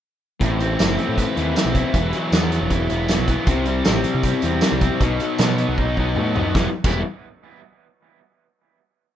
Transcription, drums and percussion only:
0.41 kick, closed hi-hat
0.60 closed hi-hat
0.79 snare, closed hi-hat, tambourine
0.98 closed hi-hat
1.18 kick, closed hi-hat
1.37 closed hi-hat
1.56 snare, closed hi-hat, tambourine
1.75 kick, closed hi-hat
1.94 kick, closed hi-hat
2.13 closed hi-hat
2.32 snare, closed hi-hat, tambourine
2.52 closed hi-hat
2.70 kick, closed hi-hat
2.90 closed hi-hat
3.08 snare, closed hi-hat, tambourine
3.28 kick, closed hi-hat
3.47 kick, closed hi-hat
3.65 closed hi-hat
3.85 snare, closed hi-hat, tambourine
4.04 closed hi-hat
4.23 kick, closed hi-hat
4.42 closed hi-hat
4.61 snare, closed hi-hat, tambourine
4.81 kick, closed hi-hat
5.01 kick, closed hi-hat
5.20 closed hi-hat
5.38 snare, closed hi-hat, tambourine
5.58 closed hi-hat
5.78 kick, high tom
5.97 kick
6.16 mid tom
6.36 floor tom
6.55 kick, snare
6.84 kick, crash

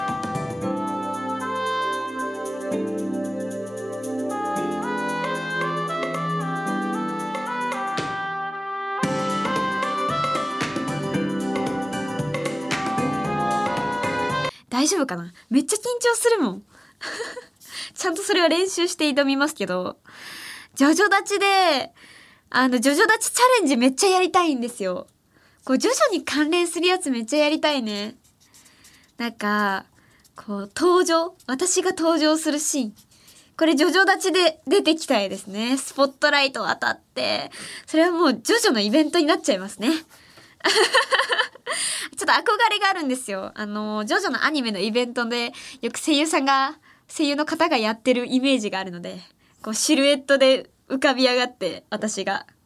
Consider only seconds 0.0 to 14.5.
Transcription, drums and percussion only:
0.08 kick, high tom, high bongo, shaker
0.23 low bongo, shaker
0.35 mid tom, open hi-hat, low conga, shaker
0.50 floor tom, shaker
0.61 shaker
0.77 shaker
0.87 shaker
1.03 shaker
1.14 shaker
1.29 shaker
1.40 shaker
1.55 shaker
1.66 shaker
1.82 shaker
1.93 shaker
2.08 shaker
2.19 shaker
2.34 shaker
2.45 shaker
2.60 shaker
2.72 shaker
2.87 shaker
2.98 shaker
3.14 shaker
3.24 shaker
3.40 shaker
3.51 shaker
3.66 shaker
3.77 shaker
3.92 shaker
4.03 shaker
4.19 shaker
4.30 shaker
4.45 shaker
4.56 shaker
4.71 shaker
4.82 shaker
4.98 shaker
5.09 shaker
5.24 cross-stick, shaker
5.35 shaker
5.50 shaker
5.61 cross-stick, shaker
5.77 shaker
5.88 shaker
6.03 cross-stick, shaker
6.14 cross-stick, shaker
6.29 shaker
6.40 shaker
6.56 shaker
6.67 shaker
6.82 shaker
6.93 shaker
7.08 shaker
7.19 shaker
7.35 cross-stick, shaker
7.46 shaker
7.61 shaker
7.72 cross-stick, shaker
7.87 shaker
7.98 kick, snare
9.03 kick, crash, low conga, shaker
9.19 shaker
9.30 open hi-hat, shaker
9.45 cross-stick, high bongo, shaker
9.56 kick, high bongo, shaker
9.71 shaker
9.83 cross-stick, open hi-hat, shaker
9.98 shaker
10.09 kick, low conga, shaker
10.24 cross-stick, shaker
10.35 cross-stick, open hi-hat, low bongo, shaker
10.50 shaker
10.61 kick, clap, high bongo, shaker
10.76 low bongo, shaker
10.88 open hi-hat, low conga, shaker
11.03 shaker
11.14 kick, low conga, shaker
11.29 shaker
11.40 open hi-hat, shaker
11.55 cross-stick, high bongo, shaker
11.66 kick, high bongo, shaker
11.82 shaker
11.93 open hi-hat, shaker
12.08 shaker
12.19 kick, low conga, shaker
12.34 cross-stick, shaker
12.45 cross-stick, open hi-hat, low bongo, shaker
12.61 shaker
12.71 kick, clap, high bongo, shaker
12.86 low bongo, shaker
12.98 open hi-hat, low conga, shaker
13.13 shaker
13.24 kick, low conga, shaker
13.40 shaker
13.51 open hi-hat, shaker
13.66 cross-stick, high bongo, shaker
13.77 kick, high bongo, shaker
13.92 shaker
14.03 cross-stick, open hi-hat, shaker
14.19 shaker
14.29 kick, low conga, shaker
14.45 cross-stick, shaker

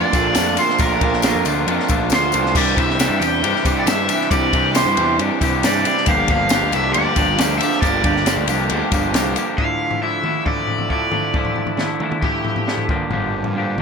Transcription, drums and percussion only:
0.13 kick, ride, tambourine
0.35 snare, ride, tambourine
0.57 ride, tambourine
0.69 snare
0.78 kick, ride, tambourine
1.01 kick, ride
1.13 snare
1.22 snare, ride, tambourine
1.45 ride, tambourine
1.68 ride, tambourine
1.80 snare
1.88 kick, ride, tambourine
2.10 snare, ride, tambourine
2.32 ride, tambourine
2.46 snare
2.55 kick, tambourine, crash
2.77 kick, ride, tambourine
2.90 snare
2.99 snare, ride, tambourine
3.22 ride, tambourine
3.44 ride, tambourine
3.56 snare
3.65 kick, ride, tambourine
3.87 snare, ride, tambourine
4.09 ride, tambourine
4.21 snare
4.31 kick, ride, tambourine
4.53 kick, ride, tambourine
4.75 snare, ride, tambourine
4.97 ride
5.19 ride, tambourine
5.41 kick, ride, tambourine
5.63 snare, ride, tambourine
5.85 ride, tambourine
5.97 snare
6.06 kick, ride, tambourine
6.28 kick, ride, tambourine
6.49 snare, ride, tambourine
6.72 ride, tambourine
6.94 ride, tambourine
7.16 kick, ride, tambourine
7.38 snare, ride, tambourine
7.61 ride, tambourine
7.73 snare
7.82 kick, ride, tambourine
8.04 kick, ride, tambourine
8.16 snare
8.26 snare, ride, tambourine
8.48 ride, tambourine
8.70 ride, tambourine
8.92 kick, ride, tambourine
9.14 snare, ride, tambourine
9.36 ride, tambourine
9.58 kick, floor tom
9.91 floor tom
10.24 mid tom
10.46 kick, floor tom
10.67 floor tom
10.78 floor tom
10.90 kick
11.12 floor tom, mid tom
11.34 kick, floor tom
11.45 floor tom
11.56 floor tom
11.67 floor tom
11.77 snare, mid tom
12.00 mid tom
12.12 mid tom
12.22 kick, floor tom
12.45 floor tom
12.56 floor tom
12.68 snare
12.77 floor tom
12.89 kick, floor tom, mid tom
13.11 floor tom
13.44 floor tom
13.78 mid tom

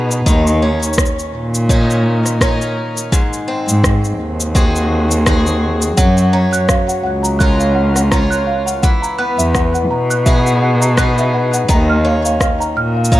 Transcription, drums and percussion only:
0.11 shaker
0.26 kick, shaker
0.47 shaker
0.83 shaker
0.93 shaker
0.98 kick, cross-stick, shaker
1.06 shaker
1.19 shaker
1.55 shaker
1.69 kick, shaker
1.90 shaker
2.26 cross-stick, shaker
2.41 kick, cross-stick, shaker
2.62 shaker
2.97 shaker
3.12 kick, shaker
3.33 shaker
3.69 shaker
3.84 kick, cross-stick, shaker
4.04 shaker
4.40 shaker
4.55 kick, shaker
4.76 shaker
5.11 shaker
5.26 kick, cross-stick, shaker
5.47 shaker
5.82 shaker
5.98 kick, shaker
6.18 shaker
6.53 shaker
6.69 kick, cross-stick, shaker
6.89 shaker
7.25 shaker
7.40 kick, shaker
7.60 shaker
7.96 cross-stick, shaker
8.12 kick, cross-stick, shaker
8.32 shaker
8.68 shaker
8.83 kick, shaker
9.04 shaker
9.39 shaker
9.55 kick, cross-stick, shaker
9.75 shaker
10.11 shaker
10.26 kick, shaker
10.47 shaker
10.82 shaker
10.97 kick, cross-stick, shaker
11.18 shaker
11.54 shaker
11.69 kick, shaker
12.25 shaker
12.40 kick, cross-stick, shaker
12.61 shaker
13.05 shaker
13.12 kick, shaker

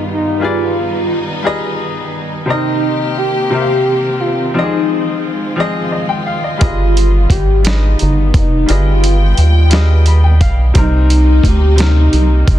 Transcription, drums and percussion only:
6.61 kick, closed hi-hat
6.97 closed hi-hat
7.30 kick, closed hi-hat
7.65 snare, closed hi-hat
7.99 closed hi-hat
8.34 kick, closed hi-hat
8.69 closed hi-hat
9.04 closed hi-hat
9.37 closed hi-hat
9.71 snare, closed hi-hat
10.06 closed hi-hat
10.41 kick, closed hi-hat
10.75 kick, closed hi-hat
11.10 closed hi-hat
11.44 kick, closed hi-hat
11.78 snare, closed hi-hat
12.13 closed hi-hat
12.48 kick, closed hi-hat

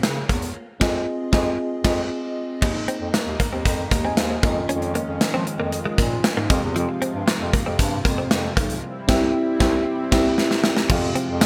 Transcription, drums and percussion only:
0.03 snare, closed hi-hat
0.29 kick, closed hi-hat
0.42 closed hi-hat
0.81 kick, snare, crash
1.33 kick, snare
1.84 kick, snare, crash
2.62 kick, crash
2.88 closed hi-hat
3.14 snare, closed hi-hat
3.40 kick, closed hi-hat
3.65 kick, closed hi-hat
3.91 kick, closed hi-hat
4.17 snare, closed hi-hat
4.43 kick, closed hi-hat
4.69 closed hi-hat
4.82 closed hi-hat
4.95 closed hi-hat
5.21 snare, closed hi-hat
5.47 closed hi-hat
5.72 closed hi-hat
5.98 kick, closed hi-hat
6.24 snare, closed hi-hat
6.50 kick, closed hi-hat
6.76 closed hi-hat
7.02 closed hi-hat
7.28 snare, closed hi-hat
7.53 kick, closed hi-hat
7.79 kick, closed hi-hat
8.05 kick, closed hi-hat
8.31 snare, closed hi-hat
8.57 kick, closed hi-hat
8.70 closed hi-hat
9.09 kick, snare, crash
9.60 kick, snare
10.12 kick, snare, crash
10.38 snare
10.51 snare
10.64 snare
10.77 snare
10.89 kick, crash
11.16 closed hi-hat
11.41 snare, closed hi-hat, tambourine

